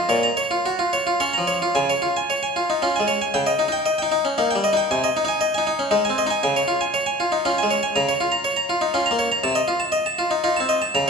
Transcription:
0.09 0.27 A#2 medium
0.09 0.24 C#5 medium
0.23 0.38 A#5 medium
0.37 0.52 C#5 medium
0.51 0.65 F4 medium
0.66 0.79 F#4 medium
0.79 0.93 F4 medium
0.93 1.07 C#5 medium
1.07 1.21 F4 medium
1.20 1.40 C#4 medium
1.20 1.35 C#5 medium
1.33 1.48 A#5 medium
1.38 1.58 F3 medium
1.47 1.62 C#5 medium
1.62 1.76 F4 medium
1.75 1.93 C#3 medium
1.75 1.90 G#5 medium
1.90 2.04 C#5 soft
2.02 2.17 F4 soft
2.17 2.30 G#5 soft
2.30 2.44 C#5 soft
2.43 2.57 G#5 soft
2.56 2.70 F4 soft
2.70 2.83 D#4 soft
2.82 3.01 C#4 soft
2.82 2.96 F4 soft
2.96 3.18 G#3 soft
2.96 3.09 G#5 soft
3.08 3.22 C#5 medium
3.22 3.35 G#5 soft
3.34 3.51 C#3 medium
3.34 3.48 G5 medium
3.46 3.61 D#5 soft
3.59 3.67 D#4 soft
3.68 3.87 D#4 soft
3.68 3.86 G5 soft
3.86 4.00 D#5 soft
3.98 4.10 D#4 soft
3.98 4.13 G5 medium
4.12 4.26 D#4 medium
4.25 4.38 C#4 soft
4.38 4.57 A#3 soft
4.38 4.52 D#4 soft
4.51 4.65 G5 medium
4.55 4.74 G3 soft
4.64 4.78 D#5 medium
4.73 4.91 D#4 soft
4.73 4.90 G5 medium
4.91 5.08 C3 medium
4.91 5.05 G#5 medium
5.04 5.17 D#5 medium
5.17 5.24 D#4 soft
5.25 5.43 D#4 soft
5.25 5.42 G#5 soft
5.41 5.55 D#5 medium
5.54 5.66 D#4 medium
5.54 5.68 G#5 medium
5.67 5.81 D#4 medium
5.79 5.92 C#4 soft
5.91 6.10 G#3 medium
5.91 6.05 D#4 medium
6.05 6.19 G#5 medium
6.10 6.27 C4 soft
6.18 6.32 D#5 medium
6.27 6.44 D#4 soft
6.27 6.42 G#5 medium
6.43 6.60 C#3 medium
6.43 6.57 G#5 medium
6.56 6.70 C#5 medium
6.68 6.82 F4 soft
6.81 6.94 G#5 medium
6.94 7.07 C#5 medium
7.06 7.20 G#5 medium
7.20 7.33 F4 medium
7.32 7.45 D#4 soft
7.45 7.62 C#4 medium
7.45 7.58 F4 medium
7.58 7.71 G#5 medium
7.63 7.79 G#3 medium
7.71 7.83 C#5 medium
7.83 7.95 G#5 medium
7.96 8.11 C#3 medium
7.96 8.08 A#5 medium
8.09 8.21 C#5 medium
8.20 8.33 F4 medium
8.32 8.45 A#5 medium
8.44 8.57 C#5 medium
8.57 8.69 A#5 medium
8.69 8.82 F4 medium
8.81 8.93 D#4 soft
8.94 9.11 C#4 medium
8.94 9.07 F4 medium
9.06 9.18 A#5 medium
9.11 9.27 A#3 soft
9.19 9.31 C#5 medium
9.32 9.43 A#5 medium
9.44 9.59 C3 medium
9.44 9.56 A5 medium
9.55 9.68 D#5 medium
9.68 9.80 F4 medium
9.80 9.93 A5 medium
9.92 10.05 D#5 medium
10.06 10.19 A5 medium
10.19 10.31 F4 medium
10.31 10.43 D#4 soft
10.44 10.61 D#4 medium
10.44 10.57 F4 medium
10.56 10.78 C4 soft
10.56 10.70 A5 medium
10.69 10.82 D#5 medium
10.82 10.95 A5 medium
10.95 11.09 C#3 medium
10.95 11.08 A#5 medium

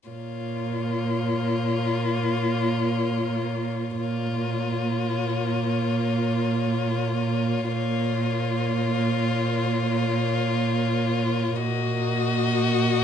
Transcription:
0.08 3.96 A#2 soft
0.08 3.96 A#3 soft
0.08 3.96 F4 soft
0.08 3.96 C#5 soft
3.99 7.69 A#2 soft
3.99 7.69 A#3 soft
3.99 7.69 F4 soft
3.99 7.70 C#5 soft
7.73 11.52 A#2 soft
7.73 11.52 A#3 soft
7.73 11.58 F4 soft
7.73 11.58 C#5 soft
11.56 13.04 A#2 soft
11.56 13.04 A#3 soft
11.56 13.04 F#4 soft
11.56 13.04 D#5 soft

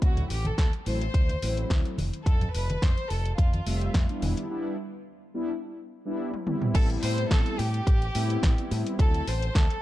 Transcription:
0.02 0.23 D2 medium
0.02 0.28 F#3 medium
0.02 0.28 A3 medium
0.02 0.28 C4 medium
0.02 0.28 E4 loud
0.02 0.28 F#4 medium
0.02 kick loud
0.02 closed hi-hat medium
0.17 closed hi-hat soft
0.17 low conga medium
0.30 0.51 A1 medium
0.30 0.44 G4 medium
0.30 open hi-hat medium
0.45 0.57 A4 medium
0.45 closed hi-hat soft
0.45 high conga medium
0.58 0.69 D2 medium
0.58 0.71 A4 medium
0.58 kick loud
0.58 snare loud
0.58 closed hi-hat medium
0.73 closed hi-hat soft
0.86 1.07 A1 medium
0.86 1.03 F#3 medium
0.86 1.03 A3 medium
0.86 1.03 C4 medium
0.86 1.04 E4 loud
0.86 1.66 C5 loud
0.86 open hi-hat medium
1.01 closed hi-hat soft
1.14 1.35 D2 medium
1.14 kick loud
1.14 closed hi-hat medium
1.29 closed hi-hat soft
1.29 high conga medium
1.42 1.63 A1 medium
1.42 1.97 F#3 medium
1.42 1.97 A3 medium
1.42 1.97 C4 medium
1.42 1.97 E4 loud
1.42 open hi-hat loud
1.57 closed hi-hat soft
1.70 1.81 D2 medium
1.70 kick loud
1.70 snare loud
1.70 closed hi-hat medium
1.85 closed hi-hat soft
1.98 2.09 F1 medium
1.98 open hi-hat medium
1.98 high conga medium
2.14 closed hi-hat soft
2.26 2.47 F2 medium
2.26 2.53 A4 loud
2.26 kick loud
2.26 closed hi-hat medium
2.41 closed hi-hat soft
2.41 low conga medium
2.54 2.75 F1 medium
2.54 2.81 B4 medium
2.54 open hi-hat medium
2.70 closed hi-hat soft
2.70 high conga medium
2.82 2.93 F2 medium
2.82 3.11 C5 loud
2.82 kick loud
2.82 snare loud
2.82 closed hi-hat medium
2.98 closed hi-hat soft
3.10 3.31 F1 medium
3.10 3.38 A4 loud
3.10 open hi-hat medium
3.26 closed hi-hat soft
3.38 3.59 F2 medium
3.38 4.19 F4 medium
3.38 kick loud
3.38 closed hi-hat medium
3.53 closed hi-hat soft
3.53 high conga medium
3.66 3.87 F1 medium
3.66 4.06 G3 medium
3.66 4.06 A3 medium
3.66 4.06 C4 medium
3.66 4.06 E5 loud
3.66 open hi-hat medium
3.81 closed hi-hat soft
3.94 4.05 F2 loud
3.94 kick loud
3.94 snare loud
3.94 closed hi-hat medium
4.09 4.47 G3 medium
4.09 4.47 B3 medium
4.09 4.47 D4 medium
4.09 4.48 E4 medium
4.09 closed hi-hat soft
4.22 4.33 E1 loud
4.22 open hi-hat medium
4.22 high conga medium
4.37 closed hi-hat soft
4.50 4.76 G3 medium
4.50 4.77 B3 medium
4.50 4.77 D4 medium
4.50 4.77 E4 loud
5.34 5.51 G3 medium
5.34 5.52 B3 medium
5.34 5.52 D4 medium
5.34 5.52 E4 loud
6.05 6.31 G3 medium
6.05 6.31 B3 medium
6.05 6.32 D4 medium
6.05 6.32 E4 loud
6.34 high tom soft
6.46 6.72 G3 medium
6.46 6.73 B3 medium
6.46 6.74 C4 medium
6.46 6.74 E4 loud
6.46 mid tom medium
6.62 mid tom medium
6.73 6.96 A1 loud
6.73 7.58 G3 loud
6.73 7.59 B3 medium
6.73 7.59 C4 medium
6.73 7.59 E4 loud
6.73 6.88 A4 loud
6.73 kick loud
6.73 closed hi-hat medium
6.73 crash loud
6.90 closed hi-hat soft
7.03 7.24 A2 medium
7.03 7.29 C5 loud
7.03 open hi-hat loud
7.18 closed hi-hat soft
7.31 7.42 A1 medium
7.31 7.57 A4 loud
7.31 kick loud
7.31 snare loud
7.31 closed hi-hat medium
7.46 closed hi-hat soft
7.59 7.80 A2 medium
7.59 8.71 G4 medium
7.59 open hi-hat medium
7.74 closed hi-hat soft
7.87 8.08 A1 medium
7.87 kick loud
7.87 closed hi-hat medium
8.02 closed hi-hat soft
8.14 8.36 A2 medium
8.14 8.54 G3 medium
8.14 8.54 B3 medium
8.14 8.54 C4 medium
8.14 8.55 E4 loud
8.14 open hi-hat loud
8.30 closed hi-hat soft
8.43 8.54 A1 loud
8.43 kick loud
8.43 snare loud
8.43 closed hi-hat medium
8.58 8.96 G3 medium
8.58 8.96 B3 medium
8.58 8.96 C4 medium
8.58 8.96 E4 medium
8.58 closed hi-hat soft
8.71 8.82 A2 loud
8.71 open hi-hat medium
8.86 closed hi-hat soft
8.99 9.20 D2 loud
8.99 9.25 F#3 medium
8.99 9.25 A3 medium
8.99 9.25 C4 medium
8.99 9.25 E4 loud
8.99 9.25 A4 loud
8.99 kick loud
8.99 closed hi-hat medium
9.14 closed hi-hat soft
9.27 9.48 A1 medium
9.27 9.55 C5 loud
9.27 open hi-hat loud
9.42 closed hi-hat soft
9.55 9.66 D2 medium
9.55 9.82 A4 loud
9.55 kick loud
9.55 snare loud
9.55 closed hi-hat medium
9.70 closed hi-hat soft

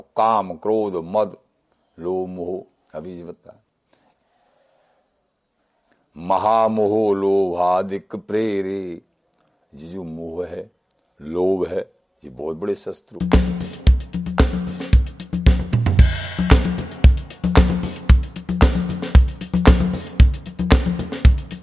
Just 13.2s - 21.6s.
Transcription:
13.20 closed hi-hat soft
13.20 high conga medium
13.33 kick loud
13.33 snare loud
13.33 clap medium
13.33 high conga medium
13.47 closed hi-hat soft
13.47 high conga medium
13.60 open hi-hat medium
13.60 muted conga soft
13.60 low conga medium
13.73 closed hi-hat medium
13.87 kick loud
13.87 closed hi-hat medium
13.87 muted conga soft
14.00 closed hi-hat medium
14.13 closed hi-hat soft
14.13 muted conga soft
14.13 high conga medium
14.26 closed hi-hat medium
14.26 high conga medium
14.39 kick loud
14.39 snare loud
14.39 clap medium
14.53 closed hi-hat soft
14.53 high conga medium
14.67 open hi-hat medium
14.67 low conga medium
14.80 snare soft
14.80 closed hi-hat soft
14.93 kick loud
14.93 closed hi-hat medium
15.07 closed hi-hat medium
15.20 closed hi-hat medium
15.20 muted conga soft
15.33 closed hi-hat soft
15.33 high conga medium
15.47 kick loud
15.47 snare medium
15.47 high conga medium
15.59 high conga medium
15.59 low conga medium
15.73 mid tom medium
15.73 muted conga soft
15.73 low conga medium
15.86 floor tom medium
15.99 kick loud
15.99 crash loud
15.99 muted conga soft
16.13 closed hi-hat medium
16.25 closed hi-hat medium
16.39 closed hi-hat soft
16.39 high conga medium
16.51 kick loud
16.51 snare loud
16.51 clap loud
16.65 closed hi-hat soft
16.65 high conga medium
16.78 closed hi-hat medium
16.78 muted conga soft
16.78 low conga medium
16.91 closed hi-hat soft
17.04 kick loud
17.04 closed hi-hat medium
17.17 closed hi-hat medium
17.30 closed hi-hat medium
17.44 closed hi-hat soft
17.44 high conga medium
17.56 kick loud
17.56 snare loud
17.56 clap loud
17.56 muted conga soft
17.56 high conga medium
17.70 closed hi-hat soft
17.70 high conga medium
17.70 low conga medium
17.83 open hi-hat medium
17.83 muted conga soft
17.83 low conga medium
17.96 closed hi-hat medium
18.09 kick loud
18.09 closed hi-hat medium
18.09 muted conga soft
18.23 closed hi-hat medium
18.36 closed hi-hat medium
18.36 muted conga soft
18.49 closed hi-hat medium
18.49 high conga medium
18.62 kick loud
18.62 snare loud
18.62 clap loud
18.75 closed hi-hat soft
18.75 high conga medium
18.89 closed hi-hat medium
18.89 low conga medium
19.02 snare soft
19.02 closed hi-hat soft
19.15 kick loud
19.15 closed hi-hat medium
19.28 closed hi-hat medium
19.41 closed hi-hat medium
19.41 muted conga soft
19.54 closed hi-hat medium
19.54 high conga medium
19.66 kick loud
19.66 snare loud
19.66 clap loud
19.66 muted conga soft
19.66 high conga loud
19.80 closed hi-hat soft
19.80 high conga medium
19.80 low conga medium
19.93 open hi-hat medium
19.93 muted conga soft
19.93 low conga medium
20.07 closed hi-hat medium
20.20 kick loud
20.20 closed hi-hat medium
20.34 closed hi-hat medium
20.46 closed hi-hat medium
20.46 muted conga soft
20.59 closed hi-hat medium
20.59 high conga medium
20.71 kick loud
20.71 snare loud
20.71 clap medium
20.71 muted conga soft
20.85 closed hi-hat soft
20.85 high conga medium
20.99 closed hi-hat medium
20.99 muted conga soft
20.99 low conga medium
21.12 snare soft
21.12 closed hi-hat soft
21.25 kick loud
21.25 closed hi-hat medium
21.25 muted conga soft
21.38 closed hi-hat medium
21.51 closed hi-hat medium
21.51 muted conga soft

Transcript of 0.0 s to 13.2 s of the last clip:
काम क्रोध मद लो मोह अभी बता। महामोह लोभादिक प्रेरे, ये जो मोह है, लोभ है, ये बहुत बड़े शत्रु